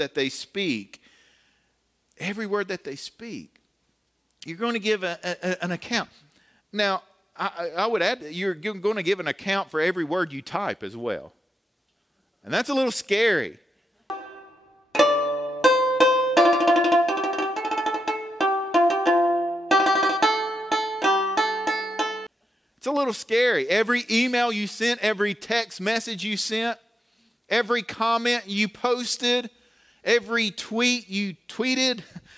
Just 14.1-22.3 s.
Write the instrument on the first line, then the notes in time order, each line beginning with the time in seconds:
pipa
14.95 D3
14.99 D5
15.64 C5
16.00 C5
16.37 F4 D5
16.45 F4
16.53 F4
16.60 F4
16.67 F4
16.76 F4
16.84 F4
16.92 F4
17.08 G4
17.17 G4
17.24 G4
17.33 G4
17.38 G4
17.56 A4
17.65 A4
17.71 A4
17.78 A4
17.86 A4
17.94 A4
18.08 A4
18.41 G4
18.74 F4
18.90 G4
19.06 F3 F4
19.71 G4
19.80 G4
19.86 G4
19.95 G4
20.03 G4
20.09 G4
20.22 A4
20.72 A4
21.02 G3 G4
21.37 A4
21.67 A4
21.99 A4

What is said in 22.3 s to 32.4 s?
It's a little scary. Every email you sent, every text message you sent, every comment you posted, every tweet you tweeted,